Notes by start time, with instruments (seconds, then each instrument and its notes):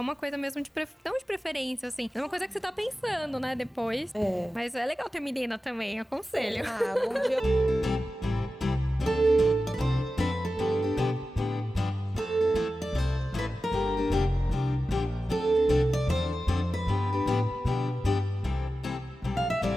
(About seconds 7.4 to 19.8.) Already playing: steel-string acoustic guitar A4
7.43 upright bass C2, steel-string acoustic guitar C3 E3 G3 C4 E4 A4
7.68 steel-string acoustic guitar G3 C4 E4 A4
7.82 upright bass B1, steel-string acoustic guitar C3 E3 G3 C4 E4 A4
8.07 muted upright bass stroke
8.22 upright bass A1, steel-string acoustic guitar C3 E3 G3 C4 E4 A4
8.46 muted upright bass stroke
8.61 upright bass C2, steel-string acoustic guitar C3 E3 G3 C4 E4 A4
8.99 upright bass D2, steel-string acoustic guitar D3 F3 C4 D4 A4
9.06 steel-string acoustic guitar A4
9.24 steel-string acoustic guitar C4 D4 A4
9.38 upright bass A1, steel-string acoustic guitar D3 F3 C4 D4 A4
9.67 steel-string acoustic guitar D5
9.74 steel-string acoustic guitar B4
9.78 upright bass C2, steel-string acoustic guitar D3 F3 C4 D4 A4 C5
10.04 muted upright bass stroke
10.17 upright bass F2, steel-string acoustic guitar D3 F3 C4 D4 A4 B4
10.45 steel-string acoustic guitar A4
10.57 upright bass G2, steel-string acoustic guitar D3 F3 B3 D4 G4
10.82 steel-string acoustic guitar B3 D4 G4
10.97 upright bass B2, steel-string acoustic guitar D3 F3 B3 D4 G4
11.21 muted upright bass stroke
11.36 upright bass A2, steel-string acoustic guitar D3 F3 B3 D4 G4
11.75 upright bass G2, steel-string acoustic guitar D3 F3 B3 D4 G4
12.14 upright bass F2, steel-string acoustic guitar F3 A3 C4 E4 A4
12.41 steel-string acoustic guitar C4 E4 A4
12.54 upright bass E2, steel-string acoustic guitar F3 A3 C4 E4 A4
12.82 steel-string acoustic guitar D5
12.93 upright bass C2, steel-string acoustic guitar F3 A3 C4 E4 A4
12.98 steel-string acoustic guitar C5
13.33 upright bass A1, steel-string acoustic guitar F3 A3 C4 E4 A4
13.39 steel-string acoustic guitar B4
13.58 muted upright bass stroke
13.64 steel-string acoustic guitar A#4
13.72 upright bass G1, steel-string acoustic guitar D3 F3 A#3 D4 G4
13.97 steel-string acoustic guitar A#3 D4 G4
14.10 upright bass F1, steel-string acoustic guitar D3 F3 A#3 D4 G4
14.49 upright bass C2, steel-string acoustic guitar D3 F3 A#3 D4 G4
14.89 upright bass A#1, steel-string acoustic guitar D3 F3 A#3 D4 G4
15.29 upright bass D2, steel-string acoustic guitar D3 F3 C4 D4 A4
15.55 steel-string acoustic guitar C4 D4 A4
15.68 upright bass C2, steel-string acoustic guitar D3 F3 C4 D4 A4
15.93 steel-string acoustic guitar D5
16.07 upright bass E2, steel-string acoustic guitar D3 F3 C4 D4 A4 C5
16.47 upright bass F2, steel-string acoustic guitar D3 F3 C4 D4 A4
16.74 steel-string acoustic guitar B4
16.87 upright bass G2, steel-string acoustic guitar D3 F3 B3 D4 G4
17.13 steel-string acoustic guitar B3 D4 G4
17.26 upright bass A2, steel-string acoustic guitar D3 F3 B3 D4 G4
17.51 muted upright bass stroke
17.65 upright bass B2, steel-string acoustic guitar D3 F3 B3 D4 G4
18.04 upright bass G2, steel-string acoustic guitar D3 F3 B3 D4 G4
18.43 upright bass C2, steel-string acoustic guitar C3 E3 G3 C4 E4 A4
18.83 steel-string acoustic guitar C3 E3 G3 C4 E4 A4
19.22 upright bass B1, steel-string acoustic guitar C3 E3 G3 C4 E4 A4
19.37 steel-string acoustic guitar F5
19.50 steel-string acoustic guitar E5
19.62 upright bass A1, steel-string acoustic guitar C3 E3 G3 C4 E4 A4 D5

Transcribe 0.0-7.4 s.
é uma coisa mesmo de pref... não de preferência, assim. É uma coisa que você tá pensando, né, depois. É. Mas é legal ter menina também, aconselho. Ah, bom dia